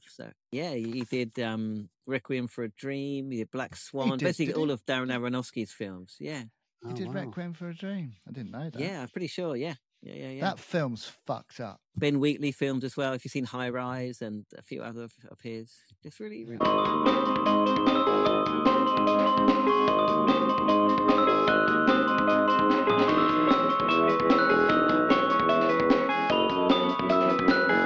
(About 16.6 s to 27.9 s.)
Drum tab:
CC |----------------|----------------|----------------|----------------|
HH |x-x-x-x-x-x-x-o-|x-x-x-x-x-x-x-o-|x-x-x-x-x-x-x-o-|x-x-x-x-x-x-----|
SD |----o-------o---|----o----o--oo--|----o-------o---|----o-------o--o|
T2 |----------------|----------------|----------------|--------------o-|
BD |o-o----o---o----|o-o----o---o----|o-o----o---o----|o-o----o---o----|

CC |x---------------|----------------|----------------|
HH |x-x-x-x-x-x-x-o-|x-x-x-x-x-x-x-o-|x-x-x-x-x-x-x-o-|
SD |----o-------o---|----o----o--o---|----o----o--o---|
T2 |----------------|----------------|----------------|
BD |o-o----o---o----|o-o----o---o----|o-o----o---o----|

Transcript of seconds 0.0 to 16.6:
So yeah, he, he did um, Requiem for a Dream. He did Black Swan. did, basically did he? all of Darren Aronofsky's films. Yeah, he Oh, did wow. Requiem for a Dream. I didn't know that. yeah, I'm pretty sure. Yeah, yeah, yeah, yeah. That film's fucked up. Ben Wheatley filmed as well. If you've seen High Rise and a few other of, of his, just really, really